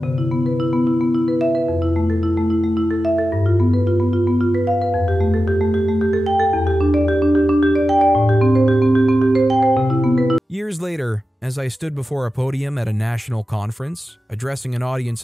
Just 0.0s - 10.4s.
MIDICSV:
0, 0, Header, 1, 2, 480
1, 0, Start_track
1, 0, Tempo, 544959
1, 50, Time_signature, 3, 2, 24, 8
1, 3889, Tempo, 536193
1, 9230, End_track
2, 0, Start_track
2, 0, Title_t, "Marimba"
2, 0, Program_c, 0, 12
2, 29, Note_on_c, 0, 48, 55
2, 159, Note_on_c, 0, 64, 42
2, 275, Note_on_c, 0, 59, 40
2, 360, Note_off_c, 0, 64, 0
2, 405, Note_on_c, 0, 71, 44
2, 477, Note_off_c, 0, 59, 0
2, 527, Note_on_c, 0, 64, 46
2, 602, Note_off_c, 0, 71, 0
2, 643, Note_on_c, 0, 59, 44
2, 722, Note_off_c, 0, 64, 0
2, 767, Note_on_c, 0, 64, 44
2, 840, Note_off_c, 0, 59, 0
2, 888, Note_on_c, 0, 59, 42
2, 962, Note_off_c, 0, 64, 0
2, 1008, Note_on_c, 0, 64, 46
2, 1082, Note_off_c, 0, 59, 0
2, 1128, Note_on_c, 0, 71, 47
2, 1202, Note_off_c, 0, 64, 0
2, 1242, Note_on_c, 0, 76, 62
2, 1321, Note_off_c, 0, 71, 0
2, 1363, Note_on_c, 0, 71, 49
2, 1437, Note_off_c, 0, 76, 0
2, 1444, Note_off_c, 0, 48, 0
2, 1484, Note_on_c, 0, 41, 50
2, 1486, Note_off_c, 0, 71, 0
2, 1604, Note_on_c, 0, 64, 46
2, 1727, Note_on_c, 0, 57, 44
2, 1798, Note_off_c, 0, 64, 0
2, 1847, Note_on_c, 0, 69, 43
2, 1919, Note_off_c, 0, 57, 0
2, 1965, Note_on_c, 0, 64, 48
2, 2040, Note_off_c, 0, 69, 0
2, 2089, Note_on_c, 0, 57, 44
2, 2158, Note_off_c, 0, 64, 0
2, 2206, Note_on_c, 0, 64, 42
2, 2279, Note_off_c, 0, 57, 0
2, 2324, Note_on_c, 0, 57, 42
2, 2397, Note_off_c, 0, 64, 0
2, 2440, Note_on_c, 0, 64, 47
2, 2517, Note_off_c, 0, 57, 0
2, 2559, Note_on_c, 0, 69, 48
2, 2635, Note_off_c, 0, 64, 0
2, 2684, Note_on_c, 0, 76, 65
2, 2756, Note_off_c, 0, 69, 0
2, 2805, Note_on_c, 0, 69, 48
2, 2878, Note_off_c, 0, 76, 0
2, 2889, Note_off_c, 0, 41, 0
2, 2926, Note_off_c, 0, 69, 0
2, 2927, Note_on_c, 0, 43, 59
2, 3046, Note_on_c, 0, 65, 46
2, 3169, Note_on_c, 0, 59, 45
2, 3238, Note_off_c, 0, 65, 0
2, 3290, Note_on_c, 0, 71, 45
2, 3360, Note_off_c, 0, 59, 0
2, 3410, Note_on_c, 0, 65, 49
2, 3481, Note_off_c, 0, 71, 0
2, 3523, Note_on_c, 0, 59, 43
2, 3602, Note_off_c, 0, 65, 0
2, 3638, Note_on_c, 0, 65, 49
2, 3718, Note_off_c, 0, 59, 0
2, 3765, Note_on_c, 0, 59, 42
2, 3835, Note_off_c, 0, 65, 0
2, 3881, Note_on_c, 0, 65, 51
2, 3958, Note_off_c, 0, 59, 0
2, 4005, Note_on_c, 0, 71, 50
2, 4077, Note_off_c, 0, 65, 0
2, 4119, Note_on_c, 0, 77, 66
2, 4198, Note_off_c, 0, 71, 0
2, 4247, Note_on_c, 0, 71, 49
2, 4315, Note_off_c, 0, 77, 0
2, 4331, Note_off_c, 0, 43, 0
2, 4358, Note_on_c, 0, 41, 58
2, 4367, Note_off_c, 0, 71, 0
2, 4485, Note_on_c, 0, 67, 51
2, 4596, Note_on_c, 0, 57, 47
2, 4678, Note_off_c, 0, 67, 0
2, 4714, Note_on_c, 0, 69, 51
2, 4793, Note_off_c, 0, 57, 0
2, 4838, Note_on_c, 0, 67, 55
2, 4912, Note_off_c, 0, 69, 0
2, 4956, Note_on_c, 0, 57, 50
2, 5033, Note_off_c, 0, 67, 0
2, 5075, Note_on_c, 0, 67, 49
2, 5150, Note_off_c, 0, 57, 0
2, 5203, Note_on_c, 0, 57, 49
2, 5269, Note_off_c, 0, 67, 0
2, 5319, Note_on_c, 0, 67, 53
2, 5392, Note_off_c, 0, 57, 0
2, 5426, Note_on_c, 0, 69, 57
2, 5509, Note_off_c, 0, 67, 0
2, 5544, Note_on_c, 0, 79, 69
2, 5622, Note_off_c, 0, 69, 0
2, 5661, Note_on_c, 0, 69, 58
2, 5742, Note_off_c, 0, 79, 0
2, 5756, Note_off_c, 0, 41, 0
2, 5785, Note_on_c, 0, 40, 64
2, 5789, Note_off_c, 0, 69, 0
2, 5905, Note_on_c, 0, 67, 51
2, 6029, Note_on_c, 0, 62, 50
2, 6106, Note_off_c, 0, 67, 0
2, 6149, Note_on_c, 0, 74, 56
2, 6228, Note_off_c, 0, 62, 0
2, 6277, Note_on_c, 0, 67, 56
2, 6349, Note_off_c, 0, 74, 0
2, 6399, Note_on_c, 0, 62, 53
2, 6473, Note_off_c, 0, 67, 0
2, 6517, Note_on_c, 0, 67, 56
2, 6594, Note_off_c, 0, 62, 0
2, 6643, Note_on_c, 0, 62, 54
2, 6711, Note_off_c, 0, 67, 0
2, 6764, Note_on_c, 0, 67, 56
2, 6834, Note_off_c, 0, 62, 0
2, 6878, Note_on_c, 0, 74, 57
2, 6953, Note_off_c, 0, 67, 0
2, 7001, Note_on_c, 0, 79, 81
2, 7070, Note_off_c, 0, 74, 0
2, 7109, Note_on_c, 0, 74, 58
2, 7192, Note_off_c, 0, 79, 0
2, 7197, Note_off_c, 0, 40, 0
2, 7231, Note_on_c, 0, 45, 69
2, 7234, Note_off_c, 0, 74, 0
2, 7357, Note_on_c, 0, 67, 54
2, 7468, Note_on_c, 0, 60, 56
2, 7549, Note_off_c, 0, 67, 0
2, 7593, Note_on_c, 0, 72, 57
2, 7665, Note_off_c, 0, 60, 0
2, 7707, Note_on_c, 0, 67, 57
2, 7787, Note_off_c, 0, 72, 0
2, 7829, Note_on_c, 0, 60, 53
2, 7903, Note_off_c, 0, 67, 0
2, 7951, Note_on_c, 0, 67, 51
2, 8025, Note_off_c, 0, 60, 0
2, 8069, Note_on_c, 0, 60, 51
2, 8146, Note_off_c, 0, 67, 0
2, 8185, Note_on_c, 0, 67, 58
2, 8266, Note_off_c, 0, 60, 0
2, 8309, Note_on_c, 0, 72, 62
2, 8384, Note_off_c, 0, 67, 0
2, 8442, Note_on_c, 0, 79, 75
2, 8508, Note_off_c, 0, 72, 0
2, 8554, Note_on_c, 0, 72, 59
2, 8635, Note_off_c, 0, 79, 0
2, 8642, Note_off_c, 0, 45, 0
2, 8679, Note_off_c, 0, 72, 0
2, 8680, Note_on_c, 0, 48, 63
2, 8800, Note_on_c, 0, 64, 54
2, 8921, Note_on_c, 0, 59, 50
2, 8997, Note_off_c, 0, 64, 0
2, 9046, Note_on_c, 0, 71, 54
2, 9118, Note_off_c, 0, 59, 0
2, 9157, Note_on_c, 0, 64, 58
2, 9230, Note_off_c, 0, 48, 0
2, 9230, Note_off_c, 0, 64, 0
2, 9230, Note_off_c, 0, 71, 0
2, 9230, End_track
0, 0, End_of_file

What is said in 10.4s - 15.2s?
Years later, as I stood before a podium at a national conference, addressing an audience